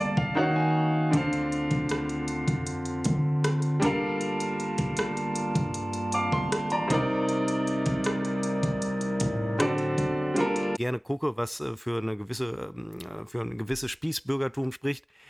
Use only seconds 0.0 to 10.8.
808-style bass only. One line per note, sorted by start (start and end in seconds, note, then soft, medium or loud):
0.00 0.16 G1 medium
0.17 0.36 D#2 loud
1.13 1.69 D2 loud
1.71 2.45 D2 loud
2.48 3.03 F2 medium
3.06 3.79 D3 medium
3.82 4.75 G1 medium
4.79 4.97 G1 medium
4.98 5.53 G1 loud
5.55 6.29 G2 medium
6.32 6.72 G1 loud
6.71 6.89 A1 medium
6.90 7.83 C2 loud
7.86 8.60 C2 medium
8.63 9.19 C2 medium
9.21 9.95 A2 medium
9.98 10.77 G1 medium